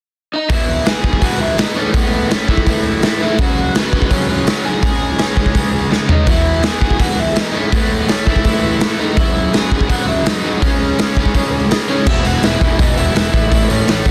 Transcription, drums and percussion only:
0.50 kick loud
0.50 open hi-hat medium
0.86 snare loud
0.86 open hi-hat medium
1.04 kick medium
1.13 kick medium
1.22 kick loud
1.22 open hi-hat medium
1.58 snare loud
1.58 open hi-hat medium
1.94 kick loud
1.94 open hi-hat medium
2.31 snare loud
2.31 open hi-hat soft
2.48 kick medium
2.57 kick medium
2.67 kick loud
2.67 open hi-hat medium
3.02 snare loud
3.02 open hi-hat medium
3.38 kick loud
3.38 open hi-hat medium
3.75 snare loud
3.75 open hi-hat medium
3.93 kick medium
4.02 kick medium
4.10 kick loud
4.10 open hi-hat medium
4.47 snare loud
4.47 open hi-hat medium
4.83 kick loud
4.83 open hi-hat medium
5.18 snare loud
5.18 open hi-hat medium
5.37 kick medium
5.46 kick medium
5.55 kick loud
5.55 open hi-hat medium
5.92 snare medium
6.09 floor tom medium
6.26 kick loud
6.26 open hi-hat medium
6.63 snare loud
6.63 open hi-hat medium
6.81 kick medium
6.90 kick medium
6.99 kick medium
6.99 open hi-hat medium
7.36 snare loud
7.36 open hi-hat medium
7.72 kick loud
7.72 open hi-hat medium
8.08 snare loud
8.08 open hi-hat medium
8.27 kick medium
8.36 kick medium
8.44 kick loud
8.44 open hi-hat medium
8.80 snare loud
8.80 open hi-hat medium
9.17 kick loud
9.17 open hi-hat medium
9.53 snare loud
9.53 open hi-hat soft
9.72 kick medium
9.81 kick medium
9.89 kick loud
9.89 open hi-hat medium
10.26 snare loud
10.26 open hi-hat medium
10.62 kick loud
10.62 open hi-hat medium
10.99 snare loud
10.99 open hi-hat medium
11.17 kick medium
11.26 kick medium
11.34 kick loud
11.34 open hi-hat medium
11.71 snare loud
11.71 open hi-hat medium
12.06 kick loud
12.06 crash loud
12.25 open hi-hat medium
12.43 snare loud
12.43 open hi-hat medium
12.61 kick medium
12.61 open hi-hat medium
12.79 kick loud
12.79 open hi-hat medium
12.97 open hi-hat medium
13.16 snare loud
13.16 open hi-hat medium
13.34 kick medium
13.34 open hi-hat medium
13.52 kick loud
13.52 open hi-hat medium
13.70 open hi-hat medium
13.88 snare loud
13.88 open hi-hat medium
14.05 kick medium
14.05 open hi-hat medium

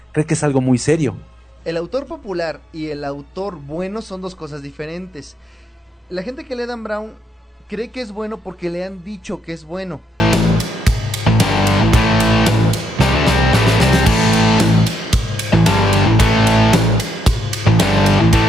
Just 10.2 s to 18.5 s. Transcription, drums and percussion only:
10.33 snare loud
10.33 ride medium
10.60 ride medium
10.87 kick loud
10.87 ride medium
11.14 ride medium
11.40 snare loud
11.40 ride loud
11.67 ride medium
11.93 kick loud
11.93 ride loud
12.20 ride medium
12.46 snare loud
12.46 ride medium
12.73 ride medium
13.00 snare medium
13.27 snare medium
13.53 snare medium
13.67 snare medium
13.80 snare medium
13.93 snare medium
14.06 kick loud
14.06 crash loud
14.06 ride medium
14.33 ride medium
14.60 snare loud
14.60 ride medium
14.86 ride medium
15.13 kick loud
15.13 ride medium
15.39 ride medium
15.66 snare loud
15.66 ride loud
15.93 ride medium
16.20 kick loud
16.20 ride loud
16.47 ride medium
16.73 snare loud
16.73 ride medium
17.00 ride medium
17.26 kick loud
17.26 ride medium
17.53 ride medium
17.80 snare loud
17.80 ride medium
18.06 ride medium
18.33 kick loud
18.33 ride medium

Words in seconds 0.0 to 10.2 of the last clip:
cree que es algo muy serio. El autor popular y el autor bueno son dos cosas diferentes. La gente que lee Dan Brown cree que es bueno porque le han dicho que es bueno.